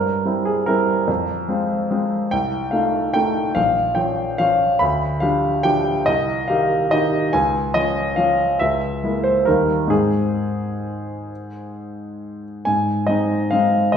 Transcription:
grand piano
Already playing: G2 A#4
0.25 G3 C4 E4
0.45 G#4
0.66 G3 C4 E4 A#4
1.08 F2
1.48 G#3 C4 F4
1.90 G#3 C4 F4
2.31 C2 G5
2.71 A3 D#4 F4 F5
3.14 A3 D#4 F4 G5
3.55 A#1 F5
3.95 F3 C#4 F4 G5
4.38 F3 C#4 F4 F5
4.79 D2 B5
5.20 F3 D4 G4 F5
5.63 F3 D4 G4 G5
6.06 C2 D#5
6.48 D#3 D#4 G4 F5
6.91 D#3 D#4 G4 D#5
7.33 C#2 G#5
7.74 F3 C#4 F4 D#5
8.16 F3 C#4 F4 F5
8.59 C#2 E5
9.04 G#3 A#3 E4
9.24 C5
9.45 D#2 G3 A#3 D#4 A#4
9.87 G#2 G#3 C4 D#4 G#4
12.65 G#2 G#5
13.07 G#3 C4 D#4 D#5
13.51 G#3 C4 D#4 F5
13.92 D#2 D#5

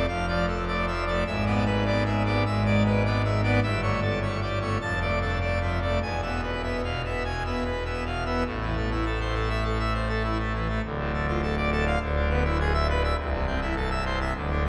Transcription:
pipe organ
0.08 F1 F2 F5
0.28 F3 D5
0.47 A4
0.68 A3 D5
0.87 F3 E5
1.07 A3 D5
1.26 G#1 G#2 E5
1.46 B3 D5
1.66 B4
1.85 B3 D5
2.05 G#3 E5
2.25 B3 D5
2.46 G#1 G#2 E5
2.66 G#3 D5
2.86 B4
3.05 B3 D5
3.24 G#3 E5
3.43 B3 D5
3.63 G1 G2 E5
3.82 A3 C#5
4.02 A4
4.22 A3 C#5
4.41 G3 D5
4.61 A3 C#5
4.81 F1 F2 A5
5.01 A3 D5
5.21 D4 A4
5.41 A3 D5
5.61 F3 E5
5.81 A3 D5
6.02 E1 E2 G#5
6.22 B3 E5
6.43 B4
6.63 B3 E5
6.84 B2 F5
7.05 B3 E5
7.24 B2 G#5
7.45 B3 E5
7.65 B4
7.85 B3 E5
8.06 B2 F5
8.25 B3 E5
8.46 A1 A2
8.61 E3
8.76 A3
8.91 E4
9.06 A4
9.21 C5
9.35 A4
9.50 E5
9.64 A4
9.79 E5
9.94 C5
10.09 A4
10.24 E4
10.39 A3
10.54 E3
10.69 A3
10.84 D1 D2
10.99 A2
11.13 A3
11.28 F4
11.43 A4
11.57 D5
11.72 A4
11.87 F5
12.00 D1 D2
12.16 D3
12.30 B3
12.45 E4
12.60 G#4
12.74 E5
12.89 B4
13.04 E5
13.18 C1 C2
13.33 C3
13.47 C4
13.61 E4
13.76 A4
13.91 E5
14.06 C5
14.21 E5
14.35 D1 D2
14.50 D3

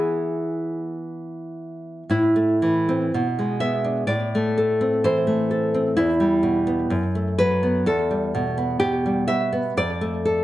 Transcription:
nylon-string guitar
Already playing: E3 B3 E4 G#4
2.10 A2 E4
2.36 A3
2.62 E3
2.89 C4
3.14 B2
3.39 G#3
3.60 B3 E5
3.84 D4
4.07 A2 D5
4.35 A3
4.58 A4
4.81 C4
5.04 E3 C5
5.27 A3
5.51 A4
5.74 C4
5.97 E2 E4
6.20 G3
6.43 B2
6.67 B3
6.90 F#2
7.15 A3
7.38 F#3 B4
7.63 B3
7.86 E2 A4
8.11 G3
8.35 B2
8.58 B3
8.80 B2 G4
9.06 G3
9.28 B2 E5
9.53 B3
9.77 F2 D5
10.01 A3
10.25 A4

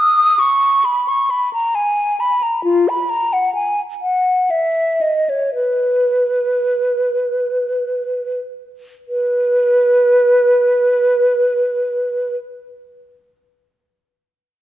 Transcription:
flute
0.00 D#6
0.39 C#6
0.85 B5
1.08 C#6
1.30 B5
1.53 A#5
1.75 G#5
2.20 B5
2.43 A#5
2.64 F4
2.89 B5
3.09 A#5
3.33 F#5
3.55 G#5
4.01 F#5
4.50 E5
5.01 D#5
5.29 C#5
5.55 B4
9.08 B4

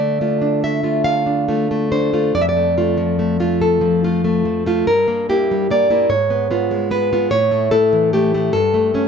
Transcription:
nylon-string guitar
Already playing: D3 A3 D5
0.21 A3 F4
0.42 D4
0.64 A3 E5
0.83 A3 F4
1.04 F5
1.26 D4
1.48 A3 F4
1.71 A3
1.92 D4 C5
2.13 A3 F4
2.35 F2 D5
2.41 E5
2.49 D5
2.57 A3
2.78 A3 F4
2.98 F3
3.19 A3
3.40 A3 F4
3.62 A4
3.81 F3
4.04 A3 F4
4.24 A3
4.45 F3
4.66 A3 F4
4.87 G2 A#4
5.08 A#3
5.29 A#3 E4 G4
5.51 G3
5.71 A#3 D5
5.90 A#3 E4
6.09 G#2 C#5
6.30 B3
6.51 B3 F4
6.71 G#3
6.91 B3 B4
7.13 B3 F4
7.31 A2 C#5
7.51 A3
7.71 A3 E4 A4
7.93 E3
8.13 A3 G4
8.34 A3 E4
8.53 G2 A4
8.74 A3
8.94 A3 C#4

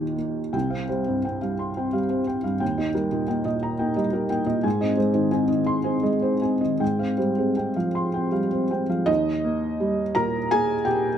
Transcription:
felt piano
Already playing: D#2 A#2 D#3 A#3 G4 G5
0.16 A#3
0.53 C2 G5
0.70 C4 F5
0.89 G3 C5
1.07 G2 C4
1.24 C4 G5
1.42 G2 F5
1.59 C6
1.77 C4 G5
1.93 G3 F5
2.09 C4 C5
2.27 C4 G5
2.44 G2 F5
2.60 D#2 G5
2.78 A#3 D#4 D#5
2.94 G3 A#4
3.11 A#2 A#3 D#4
3.28 A#3 D#4 G5
3.45 A#2 D#5
3.63 A#5
3.79 A#3 D#4 G5
3.96 G3 D#5
4.13 A#3 D#4 A#4
4.30 A#3 D#4 G5
4.46 A#2 D#5
4.63 G#2 G#5
4.81 C4 D#4 D#5
4.97 G#3 C5
5.13 D#3 C4 D#4
5.31 C4 D#4 G#5
5.48 D#3 D#5
5.66 C6
5.84 C4 D#4 G#5
6.03 G#3 D#5
6.22 C4 D#4 C5
6.42 C4 D#4 G#5
6.61 D#3 D#5
6.80 G#2 G5
6.99 C4 F5
7.17 G3 C5
7.38 G#3 C4
7.57 C4 G5
7.76 F3 F5
7.95 C6
8.14 C4 G5
8.32 G3 F5
8.52 C4 C5
8.71 C4 G5
8.89 F3 F5
9.06 D#2 D#4 D#5
9.44 A#3
9.80 G3
10.15 A#2 A#4 A#5
10.51 A#3 G#4 G#5
10.85 A#2 G4 G5

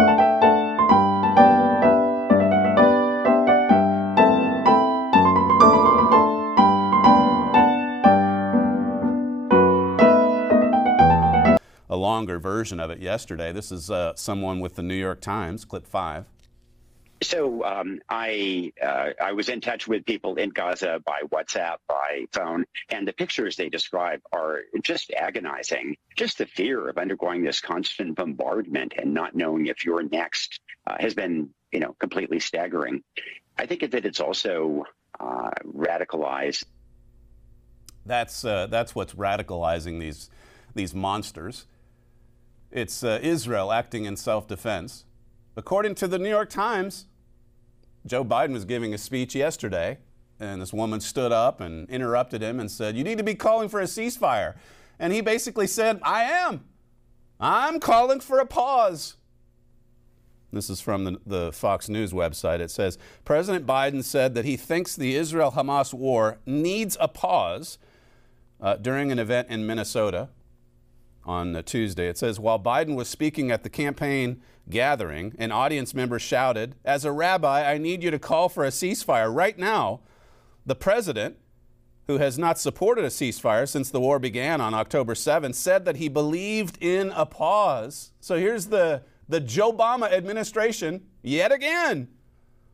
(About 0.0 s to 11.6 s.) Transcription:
upright piano
Already playing: A3 D4 A4
0.08 A5
0.18 E5 G5
0.42 A3 D4 A4 F#5 A5
0.79 C6
0.89 G2 G5 B5
1.23 A5
1.37 B3 D4 G4 D5 G5
1.82 B3 D4 G4 B4 E5
2.30 G2 D5
2.40 E5
2.51 F#5
2.65 E5
2.77 B3 D4 G4 B4 D5
3.25 B3 D4 G4 C5 E5
3.47 D5 F#5
3.69 G2 E5 G5
4.17 C4 E4 A4 E5 A5
4.66 C4 E4 A4 G5 B5
5.13 F#2 A5
5.25 C6
5.36 B5
5.50 C6
5.60 A3 D4 A4 D6
5.73 B5
5.86 C6
5.98 B5
6.12 A3 D4 A4 A5 C6
6.57 G2 G5 B5
6.92 C6
7.04 B3 D4 G5 B5
7.54 B3 D4 F#5 A5
8.04 G2 D5 G5
8.53 B3 D4
9.02 B3 D4
9.51 F#2 F#4 B4
9.99 A3 B3 D#4 B4 E5
10.50 A3 B3 D#4 D#5
10.61 E5
10.73 G5
10.86 F#5
10.99 E2 G5
11.10 A5
11.22 G5
11.33 F#5
11.45 G3 B3 E4 E5

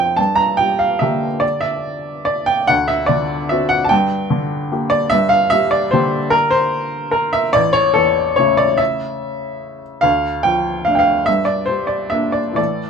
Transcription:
upright piano
Already playing: F2 F3 C4 A4 F5 G5
0.16 G2 A5
0.36 A#5
0.57 G3 G5
0.79 F5
0.99 D3 A#3 G4 E5
1.40 D5
1.61 E5
2.25 D5
2.46 G5
2.67 D2 F#5
2.88 E5
3.06 D3 D5
3.49 C4 F#4 E5
3.69 F#5
3.84 A5
3.89 G2 G5
4.30 D3
4.72 A#3 G4
4.90 D5
5.10 G2 E5
5.29 F5
5.50 G3 E5
5.71 D5
5.91 D3 A#3 G4 C5
6.30 A#4
6.51 C5
7.11 A#4
7.33 E5
7.53 A1 D5
7.73 C#5
7.94 E2 A4
8.36 C#3 A3 E4 C#5
8.57 D5
8.78 E5
10.01 D2 F5
10.43 F3 G5
10.85 A3 D4 F5
10.95 F5 G5
11.26 G2 E5
11.45 D5
11.66 G3 C5
11.87 D5
12.10 A#3 D4 E5
12.32 D5
12.53 A2 E3 A3 D5
12.57 A4

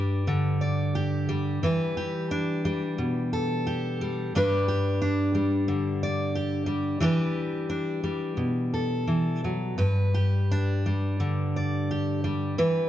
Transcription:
steel-string acoustic guitar
Already playing: G2 G3 D4 G4 B4
0.27 D3
0.61 D5
0.95 G4
1.29 G3
1.63 E3 B4
1.97 G4
2.31 D4
2.65 G3
2.98 B2
3.33 A4
3.67 G4
4.01 G3
4.35 G2 G3 D4 G4 B4
4.68 G4
5.01 D4
5.35 G3
5.68 D3
6.03 D5
6.35 G4
6.66 G3
7.00 E3 G3 D4 G4 B4
7.70 D4
8.04 G3
8.37 B2
8.74 A4
9.07 E3
9.44 F#3
9.78 G2 B4
10.14 G4
10.51 D4
10.86 G3
11.20 D3
11.56 D5
11.91 G4
12.24 G3
12.58 E3 B4

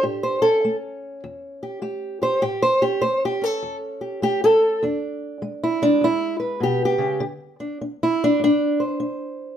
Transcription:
steel-string acoustic guitar
0.03 A2 G4
0.23 C5
0.42 C#4 A4
0.65 A3
1.24 E2
1.63 G4
1.82 A3 G4
2.22 G4 C5
2.42 A2 G4
2.62 C5
2.82 C#4 G4
3.02 A3 C5
3.25 G4
3.42 C#4 A4
3.62 E2
4.01 G4
4.22 A3 G4
4.44 A4
4.83 E2 D4
5.42 G#3
5.64 E4
5.82 G#3 D4
6.01 E2 E4
6.40 B4
6.60 B2 G4
6.85 G4
6.98 C#3
7.20 D3
7.60 D4
7.81 D4
8.03 E4
8.24 D4
8.40 A2
8.44 D4
8.80 C5
9.00 D4

